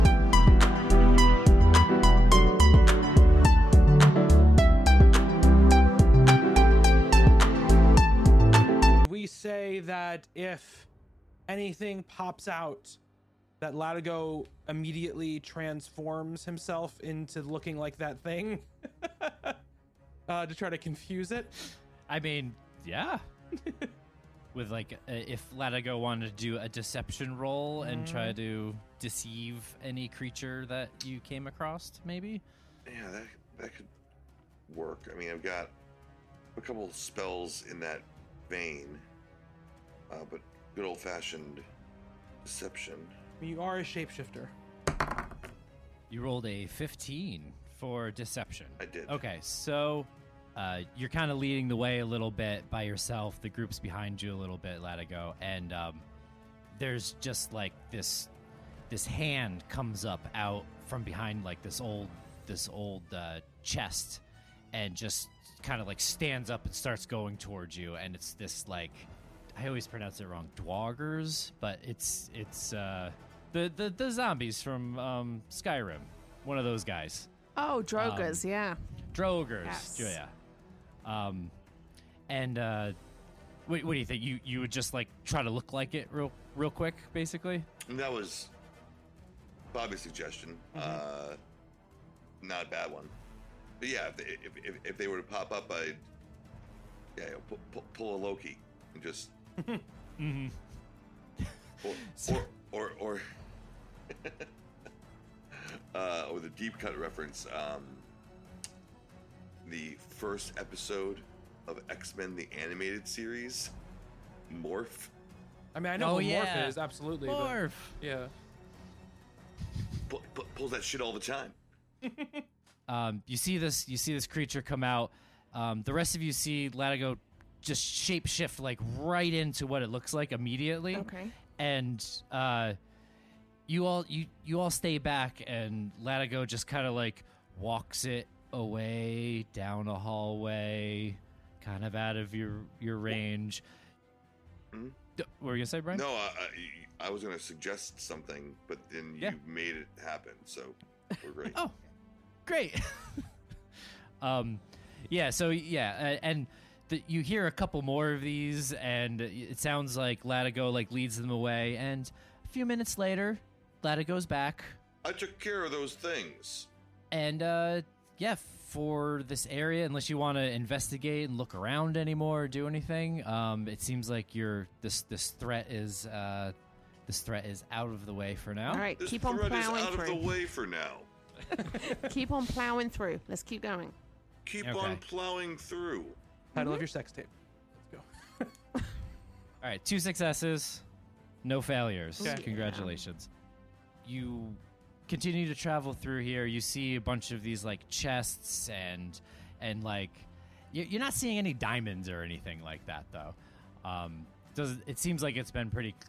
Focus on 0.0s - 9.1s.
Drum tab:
HH |x-x-x-x-x-x-x-x-|x-x-x-x-x-x-x-x-|x-x-x-x-x-x-x-x-|x-x-x-x-x-x-x-x-|
CP |----x-------x---|----x-------x---|----x-------x---|----x-------x---|
BD |o--o------o-----|---o--o-o-o-----|o--o------o-----|---o----o-o-----|